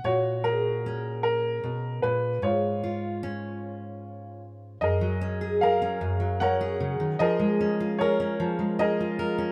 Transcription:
<<
  \new Staff \with { instrumentName = "Upright piano" } { \time 3/4 \key fis \major \tempo 4 = 76 << { cis''8 ais'4 ais'4 b'8 | cis''2~ cis''8 r8 | dis''4 eis''4 fis''4 | dis''4 cis''4 dis''4 | } \\ { fis'4. r4. | eis'2~ eis'8 r8 | <gis' ais'>4 <gis' ais'>4 <ais' cis''>4 | <gis' ais'>4 <gis' ais'>4 <gis' ais'>4 | } >> }
  \new Staff \with { instrumentName = "Steel-string acoustic guitar" } { \time 3/4 \key fis \major << { r8 gis'8 cis'2 | r8 eis'8 cis'2 | r8 cis'16 gis'16 ais'16 cis'8. cis'16 gis'8. | r8 cis'16 eis'16 ais'16 cis'8. cis'16 eis'16 ais'16 cis'16 | } \\ { ais,2 b,8 ais,8 | gis,2. | fis,16 fis4~ fis16 fis,16 fis8. cis16 dis16 | eis16 gis4~ gis16 eis16 gis4~ gis16 | } >> }
>>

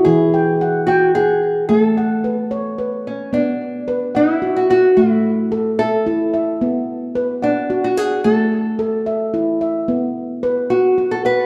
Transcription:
<<
  \new Staff \with { instrumentName = "Handpan" } { \time 6/8 \key b \dorian \tempo 4. = 73 << { r8 g''8 fis''4 fis''4~ | fis''8 fis''8 b'4 b'4~ | b'8 r4 fis''4 fis''8~ | fis''8 r4 e''4 e''8~ |
e''8 r4 fis''4 fis''8~ | fis''8 r4 e''4 e''8~ | e''8 r4 fis''4 fis''8 | } \\ { e'4 r8 g''4 r8 | a4 r8 cis''4 r8 | b4 b'4 fis'4 | a4 a'4 e'4 |
r4 b'4 fis'4 | a4 a'4 e'4 | r4 b'4 fis'4 | } >> }
  \new Staff \with { instrumentName = "Handpan" } { \time 6/8 \key b \dorian e2. | r2. | r2. | r2. |
b2. | r2. | b2. | }
  \new Staff \with { instrumentName = "Nylon-string guitar" } { \time 6/8 \key b \dorian gis'4. fis'8 gis'4 | a'2~ a'8 cis'8 | d'4. e'8. fis'16 fis'8 | e'4 r8 a'4 r8 |
r4. d'8. fis'16 gis'8 | a'2~ a'8 r8 | r4. fis'8. a'16 b'8 | }
>>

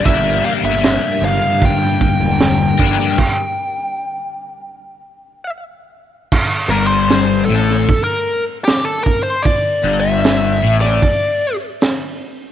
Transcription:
<<
  \new Staff \with { instrumentName = "Lead electric guitar" } { \time 4/4 \key g \dorian \tempo 4 = 77 e''8 f''16 e''8. f''8 g''2~ | g''2. r4 | r8 bes'16 c''8. a'8. bes'8 r16 g'16 a'16 bes'16 c''16 | d''8. e''4 d''4 r4 r16 | }
  \new Staff \with { instrumentName = "String machine" } { \time 4/4 \key g \dorian <g d' bes'>1 | r1 | r1 | r1 | }
  \new Staff \with { instrumentName = "Overdriven electric guitar" } { \clef bass \time 4/4 \key g \dorian <g, d g bes d' bes'>2.~ <g, d g bes d' bes'>8 <g, d g bes d' bes'>8 | r1 | r8 g,4 a,8 r2 | r8 g,4 a,8 r2 | }
  \new Staff \with { instrumentName = "Fingered electric bass" } { \clef bass \time 4/4 \key g \dorian g,,8 r16 g,,8 r16 g,,16 r16 g,8 r16 e,,8. g,,16 r16 | r1 | r8 g,,4 a,,8 r2 | r8 g,,4 a,,8 r2 | }
  \new DrumStaff \with { instrumentName = "Drums" } \drummode { \time 4/4 <hho bd>8 hho8 <hho sn>8 hho8 <hho bd>8 <hho bd>8 <hho sn>8 <hho bd>8 | <cymc bd>4 r4 r4 r4 | <cymc bd>4 <hho sn>8 sn16 sn16 <hho bd>4 <hho sn>8 bd8 | <hho bd>4 <hho sn>8. sn16 <hho bd>4 <hho sn>4 | }
>>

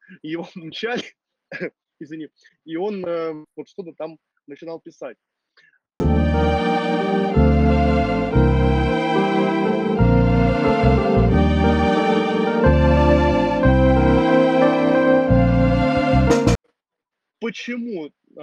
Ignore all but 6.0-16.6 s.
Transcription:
<<
  \new Staff \with { instrumentName = "String section" } { \time 4/4 \key ees \lydian \tempo 4 = 91 <ees' d'' g''>2 <d' c'' f''>4. <e' c'' g''>8~ | <e' c'' g''>2 <d' c'' f''>2 | <ees' d'' g''>2 <f' d'' a''>4. <e' c'' g''>8~ | <e' c'' g''>2 <d' c'' f''>2 | }
  \new Staff \with { instrumentName = "Tine electric piano" } { \time 4/4 \key ees \lydian <a a'>8 <bes bes'>4 <g g'>8 a'4. bes'8~ | bes'8. <g g'>8. <a a'>8 <bes bes'>4 <a a'>8 <g g'>8~ | <g g'>8 <bes bes'>8 <a a'>8. <bes bes'>16 c''8 <d' d''>4 <c' c''>8 | bes'8 <c' c''>8 <d' d''>8 <c' c''>2 <bes bes'>8 | }
  \new Staff \with { instrumentName = "Tine electric piano" } { \time 4/4 \key ees \lydian <f g d'>2 <f a c'>4. <e bes d'>8 | r2 <d f c'>2 | <f g d'>8 r4. <f a c'>4. r8 | <e bes d'>4. r8 <d a c'>4. r8 | }
  \new Staff \with { instrumentName = "Fingered electric bass" } { \clef bass \time 4/4 \key ees \lydian ees,4 r4 d,4 a,,8 c,8~ | c,8 r4. bes,,4 r16 c,16 r16 bes,,16 | ees,4 r4 d,4 a,,8 c,8~ | c,8 r4. bes,,4 r16 c,16 r16 bes,,16 | }
  \new DrumStaff \with { instrumentName = "Drums" } \drummode { \time 4/4 r4 r4 r4 r4 | r4 r4 r4 r4 | r4 r4 r4 r4 | r4 r4 r4 r8 sn16 sn16 | }
>>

